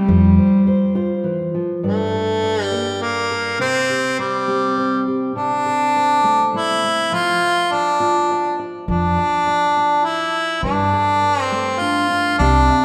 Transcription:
0.00 1.21 G3 medium
0.08 0.36 F2 medium
0.08 1.53 F3 medium
0.08 0.37 C5 medium
0.39 0.66 C5 soft
0.67 0.94 C5 medium
0.95 1.80 F4 medium
0.95 1.80 C5 medium
1.24 1.54 E3 soft
1.54 1.84 F3 medium
1.83 3.60 G2 soft
1.83 2.63 A3 medium
1.83 2.42 D5 soft
2.14 2.71 A4 soft
2.43 3.01 D5 soft
2.63 3.03 G3 medium
2.72 3.56 A#3 soft
2.72 3.30 A4 soft
3.02 3.60 A#3 medium
3.02 3.57 D5 soft
3.31 3.57 A4 soft
3.59 5.34 C3 soft
3.59 4.15 C4 medium
3.59 4.19 C5 soft
3.89 4.47 G4 soft
4.19 5.03 G3 medium
4.19 4.77 C5 soft
4.48 6.24 C4 soft
4.48 5.07 G4 soft
4.78 5.36 C5 soft
5.08 5.33 G4 soft
5.36 7.12 C3 medium
5.36 6.50 D4 medium
5.36 5.96 C5 soft
5.66 6.24 A4 soft
5.96 7.72 C5 soft
6.24 6.54 A3 soft
6.24 9.75 A4 soft
6.54 6.84 A3 soft
6.54 7.15 E4 medium
6.84 7.12 A3 soft
7.12 8.87 F3 medium
7.12 7.73 F4 medium
7.72 8.59 D4 medium
7.72 8.00 D5 soft
8.00 8.85 F4 soft
8.00 8.31 D5 medium
8.31 8.59 D5 soft
8.59 8.89 D5 soft
8.88 9.16 F2 medium
8.88 10.64 F3 medium
8.88 10.06 D4 medium
8.88 9.18 D5 soft
9.18 9.47 D5 soft
9.47 9.76 D5 soft
9.77 10.64 D5 soft
10.05 10.62 E4 medium
10.63 10.91 G2 medium
10.63 12.39 G2 soft
10.63 11.41 D4 medium
10.63 11.21 D5 soft
10.93 11.51 A4 soft
11.22 12.36 D5 soft
11.41 11.80 C4 medium
11.52 12.36 A3 soft
11.52 12.37 A4 soft
11.79 12.09 D4 soft
11.79 12.38 F4 medium
12.10 12.36 D4 soft
12.39 12.68 C2 medium
12.39 12.84 C3 medium
12.39 12.84 C4 soft
12.39 12.84 D4 medium
12.39 12.84 G4 soft
12.39 12.68 E5 soft
12.69 12.84 E5 soft

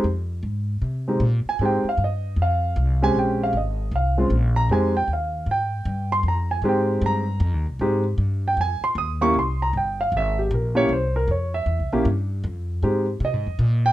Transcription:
0.04 0.42 F2 medium
0.43 0.81 G#2 medium
0.82 1.19 C3 medium
1.08 1.20 G#3 medium
1.08 1.20 C4 medium
1.08 1.21 D#4 medium
1.08 1.20 G4 medium
1.20 1.44 A#2 loud
1.45 1.61 G#5 loud
1.45 muted upright bass stroke soft
1.59 1.83 G#2 medium
1.59 1.83 G#3 medium
1.59 1.83 C4 medium
1.59 1.83 D#4 medium
1.59 1.83 G4 medium
1.65 1.87 G5 medium
1.84 muted upright bass stroke soft
1.89 2.01 F5 medium
1.97 2.36 G2 medium
2.04 2.38 D#5 medium
2.36 2.75 F2 medium
2.42 2.99 F5 medium
2.76 3.14 C2 loud
3.02 3.52 G#3 medium
3.02 3.52 C4 medium
3.02 3.52 C#4 medium
3.02 3.52 G4 medium
3.02 3.16 G#5 loud
3.14 3.52 A#1 medium
3.19 3.41 G5 medium
3.43 3.55 F5 medium
3.53 3.91 G#1 medium
3.57 3.92 D#5 medium
3.91 4.29 C2 medium
3.96 4.54 F5 medium
4.17 4.30 G#3 medium
4.17 4.30 C4 medium
4.17 4.30 C#4 medium
4.17 4.31 F4 medium
4.30 4.68 A#1 loud
4.56 4.70 A#5 loud
4.69 5.07 F2 medium
4.69 4.93 G#3 medium
4.69 4.93 C4 medium
4.69 4.93 D#4 medium
4.69 4.93 G4 medium
4.69 4.95 G#5 loud
4.97 5.09 G5 medium
5.08 5.46 D#2 medium
5.13 5.47 F5 medium
5.46 5.85 G#2 medium
5.51 6.09 G5 medium
5.85 6.22 G2 loud
6.12 6.25 C6 loud
6.23 6.61 F2 medium
6.28 6.51 A#5 medium
6.51 6.64 G#5 medium
6.62 7.00 G#2 medium
6.62 7.22 G#3 medium
6.62 7.23 C4 medium
6.62 7.23 D#4 medium
6.62 7.23 G4 medium
6.69 7.02 G5 medium
7.02 7.39 G2 loud
7.06 7.64 A#5 loud
7.40 7.54 F2 loud
7.54 7.65 D#2 medium
7.66 7.79 C2 medium
7.79 8.17 G#2 medium
7.79 8.03 G#3 medium
7.79 8.03 C4 medium
7.79 8.03 D#4 medium
7.79 8.03 G4 medium
8.18 8.56 G2 loud
8.48 8.59 G5 medium
8.57 8.80 F2 loud
8.57 8.83 G#5 loud
8.81 8.97 C6 loud
8.81 muted upright bass stroke soft
8.95 9.33 D#2 loud
8.95 9.21 D#6 medium
9.21 9.34 A#3 medium
9.21 9.34 C#4 medium
9.21 9.34 E4 medium
9.21 9.34 G4 medium
9.21 9.35 C#6 loud
9.34 9.72 C2 medium
9.39 9.61 C6 medium
9.62 9.74 A#5 medium
9.73 10.11 G1 medium
9.77 9.99 G5 medium
10.01 10.13 F5 medium
10.12 10.49 G#1 loud
10.17 10.38 E5 medium
10.39 10.51 G4 medium
10.51 10.88 A#1 loud
10.51 10.76 A#4 medium
10.75 10.88 A#3 medium
10.75 10.88 C#4 medium
10.75 10.88 E4 medium
10.75 10.88 G4 medium
10.75 10.90 C#5 loud
10.89 11.27 C2 medium
10.89 11.15 C5 medium
11.16 11.29 A#4 medium
11.28 11.65 F2 medium
11.28 11.53 C#5 medium
11.54 12.02 E5 medium
11.66 11.81 E2 medium
11.79 11.92 C2 medium
11.92 12.04 A#1 medium
11.92 12.04 A#3 medium
11.92 12.05 C#4 medium
11.92 12.05 E4 medium
11.92 12.05 G4 medium
12.05 12.43 G2 loud
12.44 12.81 F2 loud
12.83 13.20 G#2 medium
12.83 13.05 G#3 medium
12.83 13.05 C4 medium
12.83 13.05 D#4 medium
12.83 13.05 G4 medium
13.20 13.33 C3 medium
13.25 13.82 D#5 medium
13.33 13.46 G#2 medium
13.46 13.58 F2 medium
13.59 13.92 A#2 loud
13.86 13.92 G5 loud

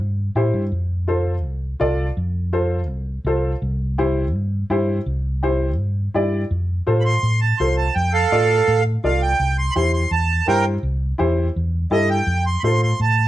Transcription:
0.00 0.29 G2 medium
0.35 0.52 A2 medium
0.35 0.61 E4 medium
0.35 0.61 G4 medium
0.35 0.62 C5 medium
0.54 0.70 G2 medium
0.72 1.44 F2 medium
1.08 1.33 F4 medium
1.08 1.34 A4 medium
1.08 1.34 C5 medium
1.44 1.73 C2 medium
1.80 2.10 C2 medium
1.80 2.06 F4 medium
1.80 2.06 A4 medium
1.80 2.06 D5 medium
2.17 2.88 F2 medium
2.53 2.78 F4 medium
2.53 2.79 A4 medium
2.53 2.79 C5 medium
2.88 3.18 C2 medium
3.25 3.54 C2 medium
3.25 3.51 F4 medium
3.25 3.52 A4 medium
3.25 3.52 C5 medium
3.62 4.34 C2 medium
3.98 4.24 E4 medium
3.98 4.23 G4 medium
3.98 4.24 C5 medium
4.34 4.63 G2 medium
4.70 4.99 G2 medium
4.70 4.96 E4 medium
4.70 4.96 G4 medium
4.70 4.96 C5 medium
5.06 5.78 C2 medium
5.43 5.68 E4 medium
5.43 5.68 G4 medium
5.43 5.68 C5 medium
5.78 6.07 G2 medium
6.14 6.44 G2 medium
6.14 6.40 E4 medium
6.14 6.40 G4 medium
6.14 6.41 D5 medium
6.51 6.80 F2 medium
6.87 7.16 A2 medium
6.87 7.12 F4 medium
6.87 7.12 A4 medium
6.87 7.12 C5 medium
7.00 7.03 B5 medium
7.05 7.40 C6 medium
7.23 7.52 A2 medium
7.41 7.59 A5 medium
7.58 7.89 C2 medium
7.58 7.85 F4 medium
7.58 7.85 A4 medium
7.58 7.85 C5 medium
7.58 7.76 C6 medium
7.77 7.95 A5 medium
7.95 8.25 F2 medium
7.95 8.13 G5 medium
8.13 8.81 A4 medium
8.13 8.84 F5 medium
8.32 8.61 A2 medium
8.32 8.57 F4 medium
8.32 8.57 A4 medium
8.32 8.57 D5 medium
8.68 8.97 A2 medium
9.04 9.33 C2 medium
9.04 9.29 F4 medium
9.04 9.29 A4 medium
9.04 9.29 D5 medium
9.04 9.22 F5 medium
9.22 9.57 G5 medium
9.40 9.69 C2 medium
9.58 9.74 C6 medium
9.71 9.74 B5 medium
9.71 9.92 C6 loud
9.76 10.05 E2 medium
9.76 10.01 E4 medium
9.76 10.01 G4 medium
9.76 10.01 C5 medium
9.93 10.11 C6 medium
10.11 10.40 E2 medium
10.11 10.47 A5 medium
10.47 10.77 G2 medium
10.47 10.73 E4 medium
10.47 10.73 G4 medium
10.47 10.65 A#4 medium
10.47 10.73 C5 medium
10.47 10.66 G5 loud
10.83 11.12 C2 loud
11.18 11.49 E2 medium
11.18 11.44 E4 medium
11.18 11.45 G4 medium
11.18 11.45 C5 medium
11.56 11.85 E2 medium
11.91 12.20 G2 medium
11.91 12.17 E4 medium
11.91 12.17 G4 medium
11.91 12.17 A4 medium
11.91 12.09 D#5 medium
12.10 12.45 G5 medium
12.27 12.56 F2 medium
12.46 12.62 C6 medium
12.60 12.92 A2 medium
12.60 12.62 B5 medium
12.60 12.81 C6 medium
12.64 12.89 F4 medium
12.64 12.89 A4 medium
12.64 12.89 C5 medium
12.83 13.00 C6 medium
13.00 13.27 A2 medium
13.00 13.27 A5 medium

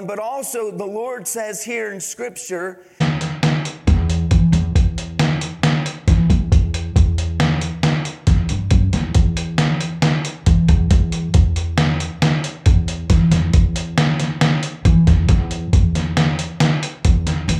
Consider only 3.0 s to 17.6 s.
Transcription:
3.00 3.27 E2 medium
3.21 snare soft
3.21 closed hi-hat medium
3.43 snare loud
3.43 closed hi-hat medium
3.65 closed hi-hat medium
3.87 4.23 E2 loud
3.87 kick medium
3.87 snare soft
3.87 closed hi-hat medium
4.10 closed hi-hat medium
4.31 4.50 E3 medium
4.31 kick loud
4.31 closed hi-hat medium
4.52 4.71 E2 medium
4.52 closed hi-hat medium
4.75 5.48 E2 medium
4.75 kick loud
4.75 closed hi-hat medium
4.98 closed hi-hat medium
5.19 snare loud
5.19 closed hi-hat medium
5.41 closed hi-hat medium
5.63 snare loud
5.63 closed hi-hat medium
5.86 closed hi-hat medium
6.08 6.26 E3 loud
6.08 kick loud
6.08 snare soft
6.08 closed hi-hat medium
6.30 6.48 E2 loud
6.30 kick medium
6.30 closed hi-hat medium
6.52 6.88 E2 medium
6.52 kick loud
6.52 closed hi-hat medium
6.74 closed hi-hat medium
6.96 7.68 E2 medium
6.96 kick loud
6.96 closed hi-hat medium
7.18 closed hi-hat medium
7.40 snare loud
7.40 closed hi-hat medium
7.61 closed hi-hat medium
7.83 snare loud
7.83 closed hi-hat medium
8.05 closed hi-hat medium
8.27 8.45 E2 medium
8.27 kick medium
8.27 snare soft
8.27 closed hi-hat medium
8.49 8.70 G2 medium
8.49 closed hi-hat medium
8.71 8.91 F#2 medium
8.71 kick loud
8.71 closed hi-hat medium
8.93 9.13 E2 medium
8.93 snare soft
8.93 closed hi-hat medium
9.14 9.87 E2 medium
9.14 kick loud
9.14 closed hi-hat medium
9.37 closed hi-hat medium
9.58 snare medium
9.58 closed hi-hat medium
9.81 closed hi-hat medium
10.02 snare loud
10.02 closed hi-hat medium
10.25 closed hi-hat medium
10.46 10.65 E3 medium
10.46 kick loud
10.46 closed hi-hat medium
10.68 10.87 E2 medium
10.68 kick medium
10.68 closed hi-hat medium
10.91 11.27 E2 medium
10.91 kick loud
10.91 closed hi-hat medium
11.12 closed hi-hat medium
11.34 12.07 E2 medium
11.34 kick loud
11.34 closed hi-hat medium
11.56 closed hi-hat medium
11.78 snare loud
11.78 closed hi-hat medium
12.00 closed hi-hat medium
12.22 snare loud
12.22 closed hi-hat medium
12.44 closed hi-hat medium
12.66 13.03 E2 loud
12.66 kick loud
12.66 closed hi-hat medium
12.88 closed hi-hat medium
13.10 13.28 E3 medium
13.10 kick loud
13.10 snare soft
13.10 closed hi-hat medium
13.31 13.50 E2 medium
13.31 snare soft
13.31 closed hi-hat medium
13.53 14.26 E2 medium
13.53 kick loud
13.53 closed hi-hat medium
13.76 closed hi-hat medium
13.98 snare loud
13.98 closed hi-hat medium
14.20 snare soft
14.20 closed hi-hat medium
14.41 snare loud
14.41 closed hi-hat medium
14.63 closed hi-hat medium
14.85 15.04 E3 loud
14.85 kick loud
14.85 closed hi-hat medium
15.07 15.26 E2 loud
15.07 kick medium
15.07 snare soft
15.07 closed hi-hat medium
15.29 15.65 E2 loud
15.29 kick loud
15.29 snare soft
15.29 closed hi-hat medium
15.51 closed hi-hat medium
15.73 16.45 E2 medium
15.73 kick loud
15.73 closed hi-hat medium
15.95 snare soft
15.95 closed hi-hat medium
16.17 snare loud
16.17 closed hi-hat medium
16.39 closed hi-hat medium
16.60 snare loud
16.60 closed hi-hat medium
16.83 closed hi-hat medium
17.05 17.41 E2 medium
17.05 kick loud
17.05 closed hi-hat medium
17.27 snare soft
17.27 closed hi-hat medium
17.48 17.60 E3 medium
17.48 closed hi-hat medium

